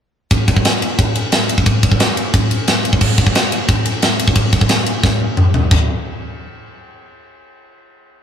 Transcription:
0.31 kick loud
0.31 ride loud
0.48 kick medium
0.48 ride medium
0.56 kick medium
0.65 snare loud
0.65 ride loud
0.82 ride medium
0.99 kick loud
0.99 ride loud
1.15 ride medium
1.32 snare loud
1.32 ride loud
1.49 ride medium
1.58 kick medium
1.66 kick loud
1.66 ride loud
1.83 kick medium
1.83 ride medium
1.92 kick medium
2.00 snare loud
2.00 ride loud
2.17 ride medium
2.34 kick loud
2.34 ride loud
2.51 ride medium
2.68 snare loud
2.68 ride medium
2.85 ride medium
2.93 kick medium
3.01 kick loud
3.01 crash loud
3.18 kick medium
3.18 ride medium
3.27 kick medium
3.35 snare loud
3.35 ride loud
3.52 ride medium
3.69 kick loud
3.69 ride loud
3.85 ride medium
4.02 snare loud
4.02 ride loud
4.19 ride medium
4.28 kick medium
4.35 kick loud
4.35 ride loud
4.53 kick medium
4.53 ride medium
4.61 kick medium
4.69 snare loud
4.69 ride loud
4.86 ride medium
5.03 kick loud
5.03 snare medium
5.37 mid tom medium
5.54 floor tom medium
5.71 kick loud
5.71 floor tom loud
5.71 china medium

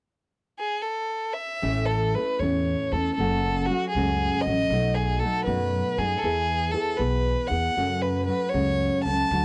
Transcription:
0.60 0.83 G#4 medium
0.82 1.35 A4 medium
1.33 1.88 E5 medium
1.62 2.14 A1 medium
1.62 2.15 A2 medium
1.62 2.15 E3 medium
1.62 2.15 A3 medium
1.62 2.17 C#4 medium
1.62 2.16 E4 medium
1.62 2.17 A4 medium
1.86 2.16 A4 medium
2.15 2.41 A3 soft
2.15 2.42 C#4 soft
2.15 2.41 E4 soft
2.15 2.41 A4 soft
2.15 2.41 B4 medium
2.40 2.74 E2 medium
2.40 2.94 A2 soft
2.40 2.94 E3 soft
2.40 2.94 A3 soft
2.40 2.93 C#4 medium
2.40 2.92 E4 soft
2.40 2.92 A4 soft
2.40 2.94 C#5 medium
2.92 3.09 E2 medium
2.92 3.19 A3 soft
2.92 3.19 C#4 soft
2.92 3.18 E4 soft
2.92 3.18 A4 soft
2.92 3.14 A4 medium
3.15 3.68 F#1 medium
3.15 3.67 A4 medium
3.19 3.70 F#2 soft
3.19 3.70 C#3 medium
3.19 3.70 F#3 medium
3.19 3.70 A3 medium
3.19 3.69 C#4 medium
3.19 3.71 F#4 medium
3.66 3.89 F#4 medium
3.70 3.95 F#3 soft
3.70 3.95 A3 soft
3.70 3.95 C#4 soft
3.70 3.96 F#4 medium
3.90 4.43 G#4 medium
3.95 4.28 C#2 medium
3.95 4.47 F#2 soft
3.95 4.47 C#3 soft
3.95 4.47 F#3 soft
3.95 4.47 A3 soft
3.95 4.46 C#4 medium
3.95 4.46 F#4 medium
4.41 4.96 D#5 medium
4.46 4.62 A1 medium
4.46 4.72 F#3 soft
4.46 4.72 A3 soft
4.46 4.71 C#4 soft
4.46 4.71 F#4 soft
4.70 5.20 B1 medium
4.70 5.22 B2 medium
4.70 5.22 F#3 medium
4.70 5.22 A3 medium
4.70 5.22 D#4 medium
4.70 5.23 F#4 medium
4.95 5.21 G#4 medium
5.19 5.47 F#3 soft
5.19 5.47 A3 medium
5.19 5.44 A4 medium
5.24 5.46 D#4 soft
5.24 5.46 F#4 medium
5.45 5.80 F#2 medium
5.45 5.99 B2 soft
5.45 5.99 F#3 soft
5.45 5.99 A3 medium
5.45 5.98 D#4 soft
5.45 5.98 F#4 medium
5.45 6.00 B4 medium
5.98 6.14 F#2 medium
5.98 6.23 A3 soft
5.98 6.24 D#4 soft
5.98 6.24 F#4 soft
5.98 6.17 G#4 medium
6.17 6.73 G#4 medium
6.17 6.21 A4 medium
6.23 6.73 E2 medium
6.23 6.71 E3 medium
6.23 6.72 B3 medium
6.23 6.72 E4 medium
6.23 6.73 G#4 medium
6.71 6.99 E3 soft
6.71 6.98 B3 soft
6.71 6.98 E4 medium
6.71 6.97 G#4 medium
6.71 6.99 A4 medium
6.97 7.33 B1 medium
6.97 7.52 E3 soft
6.97 7.50 B3 soft
6.97 7.50 E4 medium
6.97 7.49 G#4 soft
6.97 7.49 B4 medium
7.48 7.68 E2 medium
7.48 7.77 E4 soft
7.48 7.77 G#4 soft
7.48 8.03 F#5 medium
7.52 7.77 B3 soft
7.77 8.29 F#2 medium
7.77 8.28 F#2 medium
7.77 8.30 C#3 medium
7.77 8.28 F#3 medium
7.77 8.28 A3 medium
7.77 8.28 C#4 medium
7.77 8.29 F#4 medium
8.02 8.25 B4 medium
8.26 8.53 F#3 soft
8.26 8.53 A3 soft
8.26 8.53 C#4 soft
8.26 8.52 F#4 medium
8.26 8.51 B4 medium
8.49 9.03 C#5 medium
8.54 8.88 C#2 medium
8.54 9.07 F#2 soft
8.54 9.07 C#3 soft
8.54 9.07 F#3 soft
8.54 9.06 A3 soft
8.54 9.06 C#4 medium
8.54 9.05 F#4 soft
9.04 9.22 C#2 medium
9.04 9.32 F#3 soft
9.04 9.32 A3 soft
9.04 9.32 C#4 soft
9.04 9.32 F#4 soft
9.04 9.44 A5 medium
9.31 9.44 D2 medium
9.31 9.44 D3 medium
9.31 9.44 F#3 medium
9.31 9.44 A3 medium
9.31 9.44 D4 medium
9.31 9.44 F#4 medium

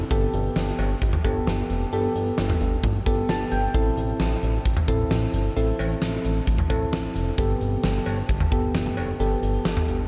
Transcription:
0.11 0.27 G1 loud
0.11 0.90 B3 medium
0.11 0.90 G4 medium
0.11 0.90 A4 medium
0.11 kick loud
0.11 closed hi-hat medium
0.33 0.49 G1 loud
0.33 closed hi-hat medium
0.56 0.72 G1 loud
0.56 snare loud
0.56 closed hi-hat medium
0.79 0.95 G1 loud
0.79 closed hi-hat medium
0.79 cowbell medium
1.02 1.18 G1 loud
1.02 kick loud
1.02 closed hi-hat medium
1.13 mid tom loud
1.24 1.40 G1 loud
1.24 1.84 B3 medium
1.24 1.84 G4 medium
1.24 1.84 A4 medium
1.24 kick loud
1.24 closed hi-hat medium
1.24 cowbell medium
1.47 1.63 G1 loud
1.47 snare loud
1.47 closed hi-hat medium
1.70 1.86 F1 medium
1.70 closed hi-hat medium
1.92 2.08 G1 loud
1.92 2.72 B3 medium
1.92 2.72 G4 medium
1.92 2.72 A4 loud
1.92 closed hi-hat medium
2.15 2.31 G1 loud
2.15 closed hi-hat medium
2.38 2.54 G1 loud
2.38 snare loud
2.38 closed hi-hat medium
2.50 mid tom loud
2.61 2.77 G1 loud
2.61 closed hi-hat medium
2.83 2.99 G1 loud
2.83 kick loud
2.83 closed hi-hat medium
2.83 mid tom loud
3.06 3.22 G1 loud
3.06 3.66 B3 medium
3.06 3.66 G4 medium
3.06 3.66 A4 medium
3.06 kick loud
3.06 closed hi-hat medium
3.29 3.45 G1 loud
3.29 3.50 A5 medium
3.29 snare loud
3.29 closed hi-hat medium
3.52 3.68 G1 medium
3.52 3.73 G5 medium
3.52 closed hi-hat medium
3.74 3.90 A1 loud
3.74 4.54 C4 medium
3.74 4.54 E4 medium
3.74 4.54 A4 medium
3.74 kick loud
3.74 closed hi-hat medium
3.97 4.13 A1 loud
3.97 closed hi-hat medium
4.20 4.36 A1 loud
4.20 snare loud
4.20 closed hi-hat medium
4.43 4.59 A1 loud
4.43 closed hi-hat medium
4.65 4.81 A1 loud
4.65 kick loud
4.65 closed hi-hat medium
4.77 mid tom loud
4.88 5.04 A1 medium
4.88 5.48 C4 medium
4.88 5.48 E4 medium
4.88 5.48 A4 medium
4.88 kick medium
4.88 closed hi-hat medium
5.11 5.27 A1 loud
5.11 snare loud
5.11 closed hi-hat medium
5.34 5.49 G1 medium
5.34 closed hi-hat medium
5.56 5.72 A1 loud
5.56 6.36 C4 medium
5.56 6.36 E4 medium
5.56 6.36 A4 medium
5.56 closed hi-hat medium
5.79 5.95 A1 loud
5.79 closed hi-hat medium
5.79 cowbell medium
6.02 6.18 A1 medium
6.02 snare loud
6.02 closed hi-hat medium
6.25 6.41 A1 loud
6.25 closed hi-hat medium
6.47 6.63 A1 loud
6.47 kick loud
6.47 closed hi-hat medium
6.58 mid tom loud
6.70 6.86 A1 loud
6.70 7.29 C4 medium
6.70 7.29 E4 medium
6.70 7.29 A4 medium
6.70 kick loud
6.70 closed hi-hat medium
6.70 cowbell medium
6.93 7.09 A1 loud
6.93 snare loud
6.93 closed hi-hat medium
7.15 7.31 F1 medium
7.15 closed hi-hat medium
7.38 7.54 G1 loud
7.38 8.17 B3 medium
7.38 8.17 G4 medium
7.38 8.17 A4 loud
7.38 kick loud
7.38 closed hi-hat medium
7.61 7.77 G1 loud
7.61 closed hi-hat medium
7.84 8.00 G1 loud
7.84 snare loud
7.84 closed hi-hat medium
8.06 8.22 G1 medium
8.06 closed hi-hat medium
8.06 cowbell medium
8.29 8.45 G1 loud
8.29 kick loud
8.29 closed hi-hat medium
8.40 mid tom loud
8.52 8.68 G1 loud
8.52 9.11 B3 medium
8.52 9.11 G4 medium
8.52 9.11 A4 medium
8.52 kick loud
8.52 closed hi-hat medium
8.74 8.90 G1 loud
8.74 snare loud
8.74 closed hi-hat medium
8.86 mid tom medium
8.97 9.13 F1 medium
8.97 closed hi-hat medium
8.97 cowbell medium
9.20 9.36 G1 loud
9.20 9.99 B3 medium
9.20 9.99 G4 medium
9.20 9.99 A4 medium
9.20 closed hi-hat medium
9.43 9.59 G1 loud
9.43 closed hi-hat medium
9.65 9.81 G1 loud
9.65 snare loud
9.65 closed hi-hat medium
9.77 mid tom loud
9.88 10.04 G1 loud
9.88 closed hi-hat medium

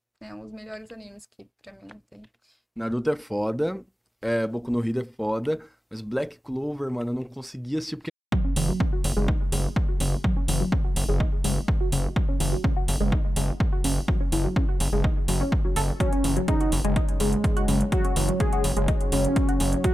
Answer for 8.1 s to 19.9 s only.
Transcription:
8.32 8.41 F#3 medium
8.32 kick loud
8.45 8.53 C#4 medium
8.56 8.71 F#1 loud
8.56 8.68 E3 medium
8.56 open hi-hat medium
8.69 8.80 F#3 medium
8.80 8.89 C#3 loud
8.80 kick loud
8.93 9.01 F#4 medium
9.04 9.12 F#1 medium
9.04 open hi-hat medium
9.17 9.31 F#1 medium
9.17 9.25 G#3 loud
9.28 9.37 D#4 medium
9.28 kick loud
9.52 9.67 F#1 medium
9.52 9.61 G#3 medium
9.52 open hi-hat loud
9.76 kick loud
9.89 9.97 F#4 medium
10.00 10.15 F#1 medium
10.00 10.09 C#3 medium
10.00 open hi-hat medium
10.24 10.33 F#3 medium
10.24 kick loud
10.37 10.45 C#4 medium
10.48 10.63 F#1 medium
10.48 10.60 E3 medium
10.48 open hi-hat loud
10.61 10.72 F#3 medium
10.72 10.81 C#3 loud
10.72 kick loud
10.85 10.93 F#4 medium
10.96 11.04 F#1 medium
10.96 open hi-hat loud
11.09 11.23 F#1 medium
11.09 11.17 G#3 loud
11.20 11.29 D#4 medium
11.20 kick loud
11.44 11.59 F#1 medium
11.44 11.53 G#3 medium
11.44 open hi-hat loud
11.68 kick loud
11.81 11.89 F#4 medium
11.92 12.07 F#1 medium
11.92 12.01 C#3 medium
11.92 open hi-hat loud
12.16 12.25 F#3 medium
12.16 kick loud
12.29 12.37 C#4 medium
12.40 12.55 F#1 medium
12.40 12.52 E3 medium
12.40 open hi-hat loud
12.53 12.64 F#3 medium
12.64 12.73 C#3 loud
12.64 kick loud
12.77 12.85 F#4 medium
12.88 12.96 F#1 medium
12.88 open hi-hat loud
13.01 13.15 F#1 medium
13.01 13.09 G#3 loud
13.12 13.21 D#4 medium
13.12 kick loud
13.36 13.51 F#1 loud
13.36 13.45 G#3 medium
13.36 open hi-hat loud
13.60 kick loud
13.73 13.81 F#4 medium
13.84 13.99 F#1 medium
13.84 13.93 C#3 medium
13.84 open hi-hat loud
14.08 14.17 F#3 medium
14.08 kick loud
14.21 14.29 C#4 medium
14.32 14.47 F#1 medium
14.32 14.44 E3 medium
14.32 open hi-hat loud
14.45 14.56 F#3 medium
14.56 14.65 C#3 loud
14.56 kick loud
14.69 14.77 F#4 medium
14.80 14.88 F#1 loud
14.80 open hi-hat loud
14.93 15.07 F#1 medium
14.93 15.01 G#3 loud
15.04 15.13 D#4 medium
15.04 kick loud
15.28 15.43 F#1 medium
15.28 15.40 F#3 medium
15.28 open hi-hat loud
15.41 15.52 C#4 medium
15.52 kick loud
15.65 15.76 F#3 medium
15.76 15.91 F#1 medium
15.76 15.81 A4 loud
15.76 open hi-hat loud
16.00 16.09 F#3 medium
16.00 19.94 F#3 medium
16.00 19.94 C#4 medium
16.00 16.31 C#4 loud
16.00 19.94 F#4 medium
16.00 19.94 C#5 medium
16.00 kick loud
16.00 closed hi-hat medium
16.13 16.21 C#4 medium
16.13 closed hi-hat soft
16.24 16.39 F#1 loud
16.24 16.36 E3 medium
16.24 open hi-hat loud
16.37 16.48 F#3 medium
16.37 closed hi-hat soft
16.48 16.57 C#3 loud
16.48 16.71 D#4 loud
16.48 kick loud
16.48 closed hi-hat medium
16.61 16.69 F#4 medium
16.61 closed hi-hat soft
16.72 16.80 F#1 medium
16.72 open hi-hat loud
16.84 16.99 F#1 medium
16.84 16.93 G#3 loud
16.84 closed hi-hat soft
16.96 17.05 D#4 medium
16.96 kick loud
16.96 closed hi-hat medium
17.08 closed hi-hat soft
17.20 17.35 F#1 loud
17.20 17.83 G#3 loud
17.20 17.29 G#3 medium
17.20 open hi-hat loud
17.33 closed hi-hat soft
17.44 kick loud
17.44 closed hi-hat medium
17.57 17.65 F#4 medium
17.57 closed hi-hat soft
17.68 17.83 F#1 medium
17.68 17.77 C#3 medium
17.68 open hi-hat loud
17.81 closed hi-hat soft
17.92 18.01 F#3 medium
17.92 18.23 F#4 loud
17.92 kick loud
17.92 closed hi-hat medium
18.05 18.13 C#4 medium
18.05 closed hi-hat soft
18.16 18.31 F#1 loud
18.16 18.28 E3 medium
18.16 open hi-hat medium
18.29 18.40 F#3 medium
18.29 closed hi-hat soft
18.40 18.49 C#3 loud
18.40 18.63 G#4 medium
18.40 kick loud
18.40 closed hi-hat medium
18.53 18.61 F#4 medium
18.53 closed hi-hat soft
18.64 18.72 F#1 loud
18.64 open hi-hat loud
18.77 18.91 F#1 medium
18.77 18.85 G#3 loud
18.77 closed hi-hat soft
18.88 18.97 D#4 medium
18.88 kick loud
18.88 closed hi-hat medium
19.01 closed hi-hat soft
19.12 19.27 F#1 loud
19.12 19.21 G#3 medium
19.12 19.75 C#4 medium
19.12 open hi-hat loud
19.25 closed hi-hat soft
19.36 kick loud
19.36 closed hi-hat medium
19.49 19.57 F#4 medium
19.49 closed hi-hat soft
19.60 19.75 F#1 medium
19.60 19.69 C#3 medium
19.60 open hi-hat loud
19.73 closed hi-hat soft
19.84 19.93 F#3 medium
19.84 19.94 F#4 loud
19.84 kick loud
19.84 closed hi-hat medium

